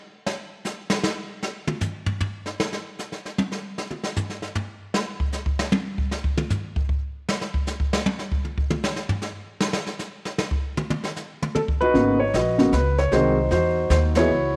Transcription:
0.26 snare
0.65 snare, hi-hat pedal
0.90 snare
1.03 snare
1.43 snare
1.67 mid tom
1.81 floor tom, hi-hat pedal
2.06 floor tom
2.20 floor tom
2.46 snare
2.60 snare
2.73 snare
2.99 snare, hi-hat pedal
3.12 snare
3.25 snare
3.38 high tom
3.52 snare
3.78 snare
3.91 mid tom
4.03 snare
4.16 floor tom, hi-hat pedal
4.30 snare
4.42 snare
4.55 floor tom
4.94 snare
5.20 kick
5.33 snare, hi-hat pedal
5.46 kick
5.59 snare
5.72 high tom
5.98 kick
6.11 snare
6.24 kick
6.37 mid tom
6.50 floor tom, hi-hat pedal
6.76 kick
6.89 kick
7.29 snare
7.41 snare
7.54 kick
7.67 snare, hi-hat pedal
7.80 kick
7.93 snare
8.06 high tom
8.19 snare
8.32 kick
8.45 mid tom
8.58 kick
8.70 mid tom
8.83 snare, hi-hat pedal
8.96 snare
9.09 floor tom
9.22 snare
9.60 snare
9.73 snare
9.86 snare
9.99 snare, hi-hat pedal
10.25 snare
10.38 snare
10.51 kick
10.77 mid tom
10.90 mid tom
11.03 snare
11.16 snare, hi-hat pedal
11.42 mid tom
11.55 grand piano A4, mid tom
11.68 kick
11.81 grand piano D#4 F#4 B4, mid tom
11.94 upright bass G#1, grand piano C#3 A#3 B3 F#4, brush sweep, snare
12.20 grand piano C#5
12.34 upright bass A#1, grand piano F#4 B4 D#5, kick, snare, hi-hat pedal
12.58 grand piano C#3 A#3 B3 F#4, snare
12.72 upright bass C#2, grand piano B4, snare, hi-hat pedal
12.98 grand piano C#5, snare
13.12 upright bass C2, grand piano D#3 G#3 C4 D#4 F#4 C5, brush sweep, kick, snare
13.51 upright bass E2, grand piano D#4 F#4 C5, kick, snare
13.90 upright bass D#2, grand piano C5, snare, hi-hat pedal
14.15 grand piano E3 B3 D#4 E4 F#4 G#4 C#5, snare, ride
14.29 upright bass C#2, brush sweep

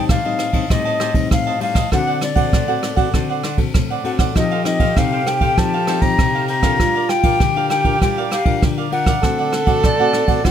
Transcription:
Already playing: nylon-string guitar G3 C4 D#4
0.09 nylon-string guitar A2, cavaquinho G4 C5 D#5 A5, flute F5, kick, cross-stick, ride
0.25 nylon-string guitar G3 C4 D#4, cavaquinho C5 D#5 A5
0.39 cross-stick, ride
0.53 nylon-string guitar G3 C4 D#4, cavaquinho C5 D#5 A5, kick, ride
0.63 flute F5
0.70 nylon-string guitar A2 G3 C4 D#4, cavaquinho G4 C5 D#5 A5, flute D#5, kick, cross-stick, ride
0.85 cavaquinho C5 D#5 A5
1.00 cavaquinho G4 C5 D#5 A5, cross-stick, ride
1.14 nylon-string guitar G3 C4 D#4, muted cavaquinho stroke, kick, ride
1.31 nylon-string guitar A2, flute F5, kick, cross-stick, ride
1.47 cavaquinho C5 D#5 A5
1.60 nylon-string guitar G3 C4 D#4, cavaquinho G4 C5 D#5 A5, flute F5, ride
1.75 cavaquinho C5 D#5 A5, kick, cross-stick, ride
1.92 nylon-string guitar D3 C4 F#4 A4, cavaquinho D4 C5 D5 F#5, flute F#5, kick, cross-stick, ride
2.07 cavaquinho C5 D5 F#5
2.21 flute D5, muted cavaquinho stroke, cross-stick, ride
2.35 nylon-string guitar C4 F#4 A4, cavaquinho C5 D5 F#5, kick, ride
2.52 nylon-string guitar A2, cavaquinho D4 C5 D5 F#5, kick, cross-stick, ride
2.68 nylon-string guitar C4 F#4 A4, cavaquinho C5 D5 F#5
2.83 cross-stick, ride
2.96 nylon-string guitar C4 F#4 A4, cavaquinho C5 D5 F#5, kick, ride
3.13 nylon-string guitar D3 C4 F#4 A4, cavaquinho D4 C5 D5 F#5, kick, cross-stick, ride
3.30 cavaquinho C5 D5 F#5
3.43 cavaquinho D4 C5 D5 F#5, cross-stick, ride
3.57 nylon-string guitar C4 F#4 A4, muted cavaquinho stroke, kick, ride
3.74 nylon-string guitar A2, kick, cross-stick, ride
3.90 cavaquinho C5 D5 F#5
4.04 nylon-string guitar C4 F#4 A4, cavaquinho D4 C5 D5 F#5, flute F#5, ride
4.19 cavaquinho C5 D5 F#5, kick, cross-stick, ride
4.35 nylon-string guitar F3 C4 D#4 A4, cavaquinho D#4 A4 C5 F5, tenor saxophone G4, flute D#5, kick, cross-stick, ride
4.52 cavaquinho A4 C5 F5
4.65 nylon-string guitar C4 D#4 A4, flute D#5, muted cavaquinho stroke, cross-stick, ride
4.80 cavaquinho A4 C5 F5, kick, ride
4.96 nylon-string guitar C3 C4 D#4 A4, cavaquinho D#4 A4 C5 F5, flute F5, kick, cross-stick, ride
5.12 cavaquinho A4 C5 F5
5.26 nylon-string guitar C4 D#4 A4, flute G5, cross-stick, ride
5.41 cavaquinho A4 C5 F5, kick, ride
5.57 nylon-string guitar F3 C4 D#4 A4, cavaquinho D#4 A4 C5 F5, flute A5, kick, cross-stick, ride
5.74 cavaquinho A4 C5 F5
5.87 nylon-string guitar C4 D#4 A4, cavaquinho D#4 A4 C5 F5, cross-stick, ride
6.02 nylon-string guitar C4 D#4, flute A#5, muted cavaquinho stroke, kick, ride
6.19 nylon-string guitar C3, kick, cross-stick, ride
6.35 cavaquinho A4 C5 F5
6.48 cavaquinho D#4 A4 C5 F5, flute A#5, ride
6.63 nylon-string guitar D4 F4 A#4, cavaquinho A4 C5 F5, kick, cross-stick, ride
6.79 nylon-string guitar G3, tenor saxophone F4, cavaquinho G4 A#4 D5 F5, kick, cross-stick, ride
6.95 cavaquinho A#4 D5 F5
7.09 flute G5, muted cavaquinho stroke, cross-stick, ride
7.23 nylon-string guitar D4 F4 A#4, cavaquinho A#4 D5 F5, kick, ride
7.40 nylon-string guitar D3, tenor saxophone G4, cavaquinho G4 A#4 D5 F5, kick, cross-stick, ride
7.56 nylon-string guitar D4 F4 A#4, cavaquinho A#4 D5 F5
7.70 flute G5, cross-stick, ride
7.84 nylon-string guitar D4 F4 A#4, cavaquinho A#4 D5 F5, kick, ride
8.01 nylon-string guitar G3 D4 F4 A#4, cavaquinho G4 A#4 D5 F5, flute G5, kick, cross-stick, ride
8.18 cavaquinho A#4 D5 F5
8.31 cavaquinho G4 A#4 D5 F5, flute F5, cross-stick, ride
8.45 nylon-string guitar D4 F4 A#4, muted cavaquinho stroke, kick, ride
8.62 nylon-string guitar D3, kick, cross-stick, ride
8.78 cavaquinho A#4 D5 F5
8.92 nylon-string guitar D4 F4 A#4, cavaquinho G4 A#4 D5 F5, flute F#5, ride
9.06 cavaquinho A#4 D5 F5, kick, cross-stick, ride
9.23 nylon-string guitar D3 A3 C4 F#4, cavaquinho D4 C5 D5 F#5, tenor saxophone A4, kick, cross-stick, ride
9.39 cavaquinho C5 D5 F#5
9.53 muted cavaquinho stroke, cross-stick, ride
9.66 nylon-string guitar A3 C4 F#4, cavaquinho C5 D5 F#5, kick, ride
9.83 nylon-string guitar A2, cavaquinho D4 C5 D5 F#5, flute D5, kick, cross-stick, ride
10.00 nylon-string guitar A3 C4 F#4, cavaquinho C5 D5 F#5
10.13 cross-stick, ride
10.28 nylon-string guitar A3 C4 F#4, cavaquinho C5 D5 F#5, kick, ride
10.44 nylon-string guitar D3 A3 C4 F#4, cavaquinho D4 C5 D5 F#5, tenor saxophone F#4, flute F#5, kick, cross-stick, ride

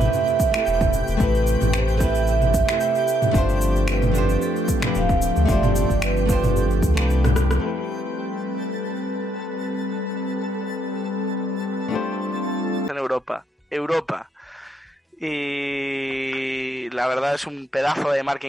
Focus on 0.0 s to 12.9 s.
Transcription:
Already playing: analog synth pad C3 A3 G4 B4, nylon-string guitar A3 C4 E4 G4 B4, synth texture G4 G5, vibraphone E5
0.01 mid tom, shaker
0.13 vibraphone E5, shaker
0.28 shaker
0.40 kick, shaker
0.51 nylon-string guitar A3 C4 E4, finger snap, shaker
0.56 nylon-string guitar G4 A4
0.67 sub bass E1, shaker
0.81 kick, mid tom, shaker
0.93 shaker
1.08 sub bass E1, shaker
1.17 sub bass A1, nylon-string guitar A3 C4 E4, kick, shaker
1.21 nylon-string guitar G4 B4, vibraphone B4
1.35 shaker
1.47 shaker
1.61 sub bass A1, mid tom, shaker
1.73 vibraphone C5, finger snap, shaker
1.88 shaker
1.97 nylon-string guitar A3 C4 E4, kick, shaker
2.02 nylon-string guitar G4 B4, vibraphone E5
2.15 shaker
2.27 vibraphone E5, shaker
2.41 mid tom, shaker
2.54 kick, shaker
2.65 nylon-string guitar A3 C4 E4, finger snap, shaker
2.70 nylon-string guitar G4 A4
2.81 vibraphone E5, shaker
2.95 shaker
3.08 shaker
3.22 mid tom, shaker
3.31 sub bass G1, analog synth pad F3 C4, nylon-string guitar A3 D4 F4, kick, shaker
3.35 analog synth pad A3 G4, nylon-string guitar G4 C5, vibraphone C5
3.49 shaker
3.61 shaker
3.76 shaker
3.88 vibraphone B4, finger snap, shaker
4.02 mid tom, shaker
4.12 nylon-string guitar A3 D4 F4, shaker
4.17 nylon-string guitar G4 C5
4.29 shaker
4.42 vibraphone A4, shaker
4.56 shaker
4.68 kick, shaker
4.80 nylon-string guitar A3 D4 F4, finger snap, mid tom, shaker
4.84 nylon-string guitar G4 B4
4.95 sub bass D1, vibraphone F5, shaker
5.09 kick, shaker
5.22 shaker
5.36 sub bass D2, shaker
5.43 nylon-string guitar A3 D4, vibraphone E5
5.48 sub bass G1, nylon-string guitar F4 G4 C5, vibraphone D5, kick, shaker
5.63 mid tom, shaker
5.76 shaker
5.90 sub bass G1, kick, shaker
6.02 vibraphone B4, finger snap, shaker
6.17 shaker
6.25 nylon-string guitar A3 D4 F4, kick, shaker
6.31 nylon-string guitar G4 C5
6.43 mid tom, shaker
6.56 vibraphone A4, shaker
6.71 shaker
6.82 sub bass D2, kick, shaker
6.94 sub bass C2, nylon-string guitar A3 D4 F4, finger snap, shaker
6.99 nylon-string guitar G4 B4
7.10 shaker
7.24 cross-stick, mid tom, shaker
7.36 cross-stick, shaker
7.51 cross-stick, shaker
7.60 analog synth pad G3 C4 A4, nylon-string guitar A3 C4 E4, synth texture A4 A5
7.64 nylon-string guitar G4 B4, analog synth pad B4
11.88 nylon-string guitar A3 D4 F4, analog synth pad F4
11.93 nylon-string guitar G4 C5

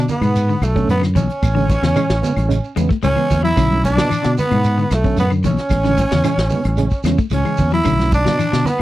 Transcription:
0.09 trumpet B3, tenor saxophone B3, closed hi-hat, low conga, shekere
0.21 fingered electric bass G#2, clean electric guitar B2, closed hi-hat, high conga, claves, shekere
0.35 closed hi-hat, high conga, shekere
0.49 clean electric guitar D3, shekere
0.62 fingered electric bass B1, tenor saxophone A3, trumpet A3, closed hi-hat, high conga, claves, shekere
0.75 clean electric guitar B2, reed electric piano D3 A3 C#4, kick, shekere
0.88 fingered electric bass F#2, trumpet B3, tenor saxophone B3, closed hi-hat, high conga, shekere
1.01 clean electric guitar D3, snare, claves, shekere
1.15 fingered electric bass B1, clean electric guitar E3, trumpet C#4, tenor saxophone C#4, kick, closed hi-hat, low conga, shekere
1.30 closed hi-hat, shekere
1.42 fingered electric bass A1, reed electric piano G#3 B3, kick, closed hi-hat, high conga, claves, shekere
1.55 reed electric piano C#3 G#3 C#4, clean electric guitar D3, high conga, shekere
1.69 kick, closed hi-hat, high conga, shekere
1.82 fingered electric bass E2, clean electric guitar C#3, snare, shekere
1.96 reed electric piano C#3 G#3 C#4, clean electric guitar E3, closed hi-hat, high conga, claves, shekere
2.10 fingered electric bass A1, snare, shekere
2.22 reed electric piano C#3 G#3 B3, snare, closed hi-hat, low conga, shekere
2.36 fingered electric bass A1, closed hi-hat, high conga, claves, shekere
2.49 reed electric piano C#3 G#3 C#4, closed hi-hat, high conga, shekere
2.64 shekere
2.76 fingered electric bass E2, reed electric piano C#3 G#3 B3, clean electric guitar G#3, closed hi-hat, high conga, claves, shekere
2.89 clean electric guitar A3, kick, shekere
3.03 fingered electric bass C#2, clean electric guitar G#3, tenor saxophone C#4, trumpet C#4, closed hi-hat, high conga, shekere
3.16 reed electric piano C#3 G#3 B3, clean electric guitar E3, claves, shekere
3.31 fingered electric bass E2, kick, closed hi-hat, low conga, shekere
3.43 clean electric guitar F#3, trumpet E4, tenor saxophone E4, shekere
3.56 fingered electric bass B1, reed electric piano D3 A3 C#4, clean electric guitar D3, kick, closed hi-hat, high conga, claves, shekere
3.71 high conga, shekere
3.84 trumpet D4, tenor saxophone D4, kick, closed hi-hat, high conga, shekere
3.96 fingered electric bass B2, clean electric guitar F#3, snare, low conga, shekere
4.10 clean electric guitar E3, muted fingered electric bass stroke, closed hi-hat, high conga, claves, shekere
4.23 fingered electric bass B2, clean electric guitar D3, snare, shekere
4.37 trumpet B3, tenor saxophone B3, closed hi-hat, high conga, low conga, shekere
4.51 fingered electric bass G#2, clean electric guitar B2, closed hi-hat, high conga, claves, shekere
4.63 closed hi-hat, high conga, shekere
4.78 clean electric guitar D3, shekere
4.91 fingered electric bass B1, trumpet A3, tenor saxophone A3, snare, closed hi-hat, high conga, claves, shekere
5.04 clean electric guitar B2, reed electric piano D3 A3 C#4, kick, shekere
5.17 fingered electric bass F#2, trumpet B3, tenor saxophone B3, closed hi-hat, high conga, shekere
5.30 clean electric guitar D3, claves, shekere
5.44 fingered electric bass B1, clean electric guitar E3, trumpet C#4, tenor saxophone C#4, kick, closed hi-hat, low conga, shekere
5.57 snare, closed hi-hat, shekere
5.70 fingered electric bass A1, reed electric piano G#3 B3, kick, closed hi-hat, high conga, claves, shekere
5.84 reed electric piano C#3 G#3 C#4, clean electric guitar D3, snare, high conga, shekere
5.97 kick, snare, closed hi-hat, high conga, shekere
6.10 fingered electric bass E2, clean electric guitar C#3, snare, low conga, shekere
6.24 reed electric piano C#3 G#3 C#4, clean electric guitar E3, closed hi-hat, high conga, claves, shekere
6.38 fingered electric bass A1, snare, shekere
6.50 reed electric piano C#3 G#3 B3, open hi-hat, high conga, low conga, shekere
6.64 fingered electric bass A1, closed hi-hat, high conga, claves, shekere
6.77 reed electric piano C#3 G#3 C#4, closed hi-hat, shekere
6.90 kick, shekere
7.04 fingered electric bass E2, reed electric piano C#3 G#3 C#4, clean electric guitar G#3, snare, closed hi-hat, high conga, claves, shekere
7.18 clean electric guitar A3, kick, shekere
7.30 fingered electric bass C#2, clean electric guitar G#3, trumpet C#4, tenor saxophone C#4, closed hi-hat, high conga, shekere
7.44 reed electric piano C#3 G#3 C#4, clean electric guitar E3, claves, shekere
7.57 fingered electric bass E2, kick, closed hi-hat, low conga, shekere
7.71 clean electric guitar F#3, trumpet E4, tenor saxophone E4, shekere
7.85 fingered electric bass B1, reed electric piano D3 A3 C#4, clean electric guitar D3, kick, closed hi-hat, claves, shekere
7.99 snare, high conga, shekere
8.12 trumpet D4, tenor saxophone D4, kick, closed hi-hat, high conga, shekere
8.25 fingered electric bass B2, clean electric guitar F#3, snare, low conga, shekere
8.39 clean electric guitar E3, muted fingered electric bass stroke, snare, closed hi-hat, claves, shekere
8.52 fingered electric bass B2, clean electric guitar D3, snare, shekere
8.65 tenor saxophone B3, trumpet B3, closed hi-hat, high conga, low conga, shekere

